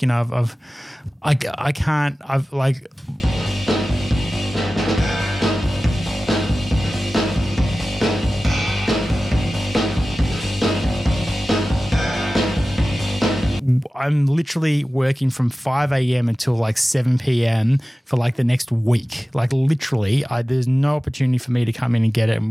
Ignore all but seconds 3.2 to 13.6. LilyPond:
<<
  \new Staff \with { instrumentName = "Picked electric bass" } { \clef bass \time 4/4 \key c \major \tempo 4 = 138 g,,8 g,,8 g,,8 g,,8 g,,8 g,,8 g,,8 g,,8 | g,,8 g,,8 g,,8 g,,8 g,,8 g,,8 g,,8 g,,8 | g,,8 g,,8 g,,8 g,,8 g,,8 g,,8 g,,8 g,,8 | g,,8 g,,8 g,,8 g,,8 g,,8 g,,8 g,,8 g,,8 |
g,,8 g,,8 g,,8 g,,8 g,,8 g,,8 g,,8 g,,8 | g,,8 g,,8 g,,8 g,,8 g,,8 g,,8 g,,8 g,,8 | }
  \new DrumStaff \with { instrumentName = "Drums" } \drummode { \time 4/4 <hho bd>16 sn16 hho8 <hho sn>8 <hho bd>8 <hho bd>8 hho8 sn8 sn16 sn16 | <cymc hho bd>8 hho8 <hho sn>8 <hho bd>8 <hho bd>8 hho8 <hho sn>8 <hho bd>8 | <hho bd>16 sn16 hho8 <hho sn>8 <hho bd>8 <hho bd>8 hho8 <hho sn>8 <hho bd>8 | <cymc bd>16 sn16 hho8 <hho sn>8 <hho bd>8 <hho bd>8 hho8 <hho sn>8 <hho bd>8 |
<hho bd>16 sn16 hho8 <hho sn>8 <hho bd>8 <hho bd>8 hho8 <hho sn>8 <hho bd>8 | <cymc bd>8 hho8 <hho sn>8 <hho bd>8 <hho bd>8 hho8 <hho sn>8 <hho bd>8 | }
>>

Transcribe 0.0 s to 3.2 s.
you know, I've, I've I, I can't. I've like,